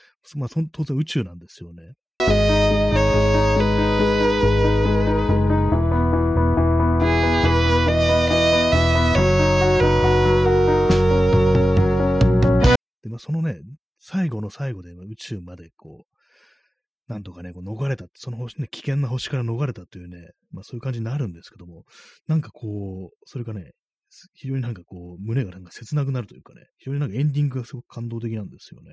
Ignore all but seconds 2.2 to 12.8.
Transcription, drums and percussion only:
10.90 snare soft
11.33 high tom soft
11.55 high tom medium
11.77 mid tom medium
12.21 floor tom medium
12.42 floor tom medium
12.64 kick medium
12.64 crash medium
12.64 tambourine soft

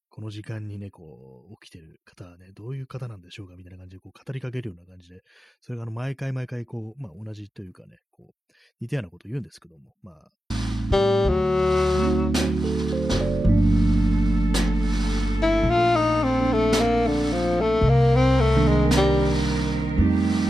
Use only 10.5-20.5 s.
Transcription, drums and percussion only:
11.25 brush sweep soft
12.34 brush sweep soft
12.34 snare soft
12.34 hi-hat pedal soft
13.09 snare soft
13.46 brush sweep soft
14.54 brush sweep soft
14.54 snare soft
14.54 hi-hat pedal soft
15.64 brush sweep soft
16.72 brush sweep soft
16.72 snare soft
16.72 hi-hat pedal soft
17.82 brush sweep soft
18.91 brush sweep soft
18.91 snare soft
18.91 hi-hat pedal medium
20.00 brush sweep soft

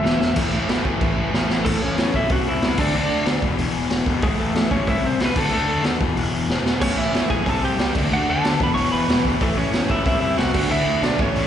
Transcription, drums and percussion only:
0.05 snare loud
0.21 snare medium
0.36 kick loud
0.36 crash loud
0.36 crash medium
0.69 snare loud
0.69 crash medium
0.85 kick medium
1.01 kick loud
1.01 crash medium
1.34 snare medium
1.50 snare loud
1.66 kick loud
1.66 crash loud
1.98 snare loud
1.98 open hi-hat medium
2.14 kick medium
2.29 kick loud
2.29 open hi-hat medium
2.62 snare loud
2.62 open hi-hat medium
2.78 kick loud
2.78 crash loud
3.26 snare loud
3.26 open hi-hat medium
3.42 kick loud
3.58 open hi-hat medium
3.90 snare loud
3.90 open hi-hat medium
4.06 kick loud
4.22 kick loud
4.22 open hi-hat medium
4.55 snare loud
4.55 open hi-hat medium
4.71 kick medium
4.87 kick loud
4.87 open hi-hat medium
5.20 snare loud
5.20 open hi-hat medium
5.36 kick loud
5.36 crash loud
5.84 snare loud
5.84 open hi-hat medium
6.01 kick loud
6.17 open hi-hat medium
6.50 snare medium
6.66 snare loud
6.82 kick loud
6.82 crash loud
7.14 snare loud
7.14 open hi-hat medium
7.30 kick medium
7.46 kick loud
7.46 open hi-hat medium
7.79 snare loud
7.79 open hi-hat medium
7.95 kick loud
7.95 crash loud
8.44 snare loud
8.44 open hi-hat medium
8.60 kick loud
8.77 open hi-hat medium
9.09 snare loud
9.09 open hi-hat medium
9.25 kick medium
9.41 kick loud
9.41 open hi-hat medium
9.73 snare loud
9.73 open hi-hat medium
9.90 kick medium
10.06 kick loud
10.06 open hi-hat medium
10.38 snare loud
10.38 open hi-hat medium
10.54 kick loud
10.54 crash loud
11.03 snare loud
11.03 open hi-hat medium
11.19 kick loud
11.36 open hi-hat medium

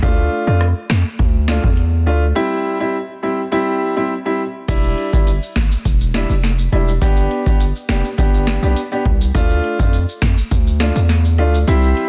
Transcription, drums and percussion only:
0.02 kick loud
0.02 closed hi-hat medium
0.61 cross-stick medium
0.61 closed hi-hat medium
0.90 snare loud
1.19 kick loud
1.19 closed hi-hat medium
1.48 snare loud
1.64 kick medium
1.77 closed hi-hat medium
4.68 kick loud
4.68 closed hi-hat medium
4.68 crash loud
4.68 maracas medium
4.84 maracas soft
4.98 closed hi-hat medium
5.13 kick medium
5.13 maracas medium
5.27 closed hi-hat medium
5.27 maracas medium
5.43 maracas soft
5.56 kick medium
5.56 snare loud
5.56 closed hi-hat soft
5.56 maracas medium
5.71 maracas medium
5.85 kick loud
5.85 closed hi-hat medium
5.85 maracas medium
6.01 maracas medium
6.14 snare loud
6.14 closed hi-hat soft
6.30 maracas medium
6.43 snare medium
6.43 closed hi-hat medium
6.43 maracas medium
6.59 maracas medium
6.73 closed hi-hat medium
6.88 maracas medium
7.02 kick loud
7.02 closed hi-hat medium
7.02 maracas medium
7.17 maracas soft
7.31 closed hi-hat medium
7.46 kick medium
7.46 maracas medium
7.60 closed hi-hat medium
7.60 maracas medium
7.76 maracas soft
7.89 snare loud
7.89 closed hi-hat soft
7.89 high timbale medium
7.89 maracas medium
8.04 maracas medium
8.18 kick loud
8.18 closed hi-hat medium
8.18 maracas medium
8.34 maracas medium
8.47 snare loud
8.47 closed hi-hat soft
8.63 maracas medium
8.76 closed hi-hat medium
8.76 maracas medium
8.92 maracas medium
9.05 kick loud
9.05 closed hi-hat medium
9.21 maracas medium
9.35 kick loud
9.35 closed hi-hat medium
9.35 maracas medium
9.50 maracas soft
9.64 closed hi-hat medium
9.79 kick loud
9.79 maracas medium
9.93 closed hi-hat medium
9.93 maracas medium
10.09 maracas soft
10.22 kick loud
10.22 snare loud
10.22 closed hi-hat soft
10.22 maracas medium
10.38 maracas medium
10.51 kick loud
10.51 closed hi-hat medium
10.51 maracas medium
10.67 maracas medium
10.80 snare loud
10.80 closed hi-hat soft
10.96 maracas medium
11.09 snare medium
11.09 closed hi-hat medium
11.09 maracas medium
11.25 maracas medium
11.38 closed hi-hat medium
11.54 maracas medium
11.68 closed hi-hat medium
11.68 maracas medium
11.83 maracas soft
11.97 closed hi-hat medium

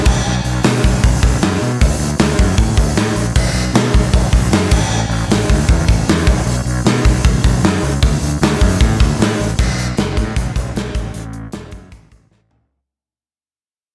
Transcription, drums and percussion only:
0.05 kick loud
0.05 crash loud
0.45 open hi-hat medium
0.63 snare loud
0.63 open hi-hat medium
0.83 kick medium
0.83 open hi-hat medium
1.04 kick loud
1.04 open hi-hat medium
1.22 kick loud
1.22 open hi-hat medium
1.42 snare loud
1.42 open hi-hat medium
1.61 open hi-hat medium
1.81 kick loud
1.81 open hi-hat loud
2.01 open hi-hat medium
2.19 snare loud
2.19 open hi-hat loud
2.39 kick medium
2.39 open hi-hat medium
2.57 kick loud
2.57 open hi-hat loud
2.77 kick medium
2.77 open hi-hat medium
2.96 snare loud
2.96 open hi-hat medium
3.16 open hi-hat medium
3.35 kick loud
3.35 crash loud
3.56 open hi-hat medium
3.75 snare loud
3.75 open hi-hat medium
3.94 kick medium
3.94 open hi-hat medium
4.14 kick loud
4.14 open hi-hat medium
4.33 kick medium
4.33 open hi-hat medium
4.52 snare loud
4.52 open hi-hat medium
4.71 kick loud
4.71 crash loud
5.11 open hi-hat medium
5.31 snare loud
5.31 open hi-hat medium
5.50 kick medium
5.50 open hi-hat medium
5.69 kick loud
5.69 open hi-hat loud
5.88 kick medium
5.88 open hi-hat medium
6.08 snare loud
6.08 open hi-hat medium
6.27 kick loud
6.27 open hi-hat medium
6.47 open hi-hat medium
6.67 open hi-hat medium
6.86 snare loud
6.86 open hi-hat medium
7.05 kick medium
7.05 open hi-hat medium
7.25 kick loud
7.25 open hi-hat medium
7.44 kick loud
7.44 open hi-hat medium
7.64 snare loud
7.64 open hi-hat medium
7.84 open hi-hat medium
8.03 kick loud
8.03 open hi-hat medium
8.23 open hi-hat medium
8.42 snare loud
8.42 open hi-hat medium
8.61 kick medium
8.61 open hi-hat medium
8.81 kick loud
8.81 open hi-hat loud
9.00 kick medium
9.00 open hi-hat medium
9.21 snare loud
9.21 open hi-hat medium
9.40 open hi-hat medium
9.59 kick loud
9.59 crash medium
9.79 closed hi-hat medium
9.97 snare loud
9.97 closed hi-hat medium
10.17 kick medium
10.17 closed hi-hat medium
10.36 kick loud
10.36 closed hi-hat medium
10.56 kick medium
10.56 closed hi-hat medium
10.76 snare loud
10.76 closed hi-hat medium
10.95 kick loud
10.95 closed hi-hat medium
11.14 closed hi-hat medium
11.33 closed hi-hat medium
11.52 snare loud
11.52 closed hi-hat medium
11.71 kick medium
11.71 closed hi-hat medium
11.92 kick loud
11.92 closed hi-hat medium
12.12 kick medium
12.12 closed hi-hat medium
12.31 snare medium
12.51 floor tom medium

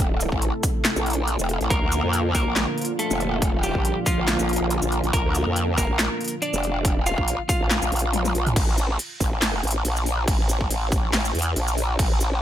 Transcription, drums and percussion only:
0.20 closed hi-hat medium
0.20 shaker medium
0.32 kick medium
0.42 closed hi-hat medium
0.63 kick loud
0.63 open hi-hat medium
0.63 shaker medium
0.85 snare loud
0.85 clap medium
0.85 closed hi-hat medium
0.96 shaker medium
1.06 closed hi-hat soft
1.10 closed hi-hat medium
1.13 closed hi-hat medium
1.28 closed hi-hat medium
1.39 shaker medium
1.49 closed hi-hat medium
1.61 closed hi-hat soft
1.70 kick loud
1.70 closed hi-hat medium
1.92 closed hi-hat medium
1.92 shaker medium
2.13 closed hi-hat medium
2.35 kick medium
2.35 open hi-hat loud
2.35 shaker medium
2.56 snare loud
2.56 clap medium
2.56 closed hi-hat medium
2.78 closed hi-hat soft
2.81 closed hi-hat medium
2.85 closed hi-hat medium
2.99 closed hi-hat medium
3.11 shaker medium
3.20 closed hi-hat medium
3.42 kick loud
3.42 closed hi-hat medium
3.63 closed hi-hat medium
3.63 shaker medium
3.75 kick medium
3.85 closed hi-hat medium
4.06 kick loud
4.06 open hi-hat loud
4.06 shaker medium
4.28 snare loud
4.28 clap medium
4.28 closed hi-hat medium
4.39 shaker medium
4.49 closed hi-hat soft
4.53 closed hi-hat medium
4.56 closed hi-hat medium
4.70 closed hi-hat medium
4.82 shaker medium
4.92 closed hi-hat medium
5.04 closed hi-hat soft
5.13 kick loud
5.13 closed hi-hat medium
5.35 closed hi-hat medium
5.35 shaker medium
5.56 closed hi-hat medium
5.78 kick medium
5.78 open hi-hat loud
5.78 shaker medium
5.99 snare loud
5.99 clap medium
5.99 closed hi-hat medium
6.21 closed hi-hat soft
6.24 closed hi-hat medium
6.28 closed hi-hat medium
6.42 closed hi-hat medium
6.54 shaker medium
6.63 closed hi-hat medium
6.85 kick loud
6.85 closed hi-hat medium
7.06 closed hi-hat medium
7.06 shaker medium
7.18 kick medium
7.28 closed hi-hat medium
7.49 kick loud
7.49 open hi-hat loud
7.49 shaker medium
7.71 snare loud
7.71 clap medium
7.71 closed hi-hat medium
7.82 shaker medium
7.92 closed hi-hat medium
7.96 closed hi-hat medium
7.99 closed hi-hat medium
8.13 closed hi-hat medium
8.13 high tom medium
8.25 high tom medium
8.25 shaker medium
8.35 closed hi-hat medium
8.47 closed hi-hat soft
8.47 mid tom medium
8.56 kick loud
8.56 closed hi-hat medium
8.56 crash loud
8.56 crash medium
8.78 closed hi-hat medium
8.78 shaker medium
8.99 closed hi-hat medium
8.99 crash soft
9.20 kick medium
9.20 open hi-hat medium
9.20 shaker medium
9.42 snare loud
9.42 clap loud
9.42 closed hi-hat medium
9.42 crash medium
9.63 closed hi-hat medium
9.67 closed hi-hat medium
9.71 closed hi-hat medium
9.85 closed hi-hat medium
9.85 crash soft
9.97 shaker medium
10.06 open hi-hat loud
10.28 kick loud
10.28 closed hi-hat medium
10.28 crash medium
10.49 closed hi-hat medium
10.49 shaker medium
10.61 kick medium
10.71 closed hi-hat medium
10.71 crash soft
10.92 kick loud
10.92 open hi-hat medium
10.92 shaker medium
11.13 snare loud
11.13 clap loud
11.13 closed hi-hat medium
11.13 crash medium
11.25 shaker medium
11.35 closed hi-hat medium
11.39 closed hi-hat medium
11.42 closed hi-hat medium
11.56 closed hi-hat medium
11.56 crash soft
11.68 shaker medium
11.78 open hi-hat medium
11.99 kick loud
11.99 closed hi-hat medium
11.99 crash medium
12.21 closed hi-hat medium
12.21 shaker medium

